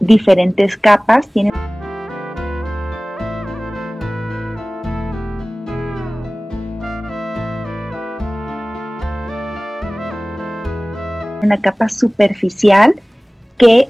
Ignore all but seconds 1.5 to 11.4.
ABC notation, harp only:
X:1
M:6/8
L:1/8
Q:3/8=72
K:Am
V:1 name="Harp"
F, C D F c d | A, C E A c e | A, B, E ^G B e | A, C E A c e |
A, D F A d f | ^G, B, E ^G B e |]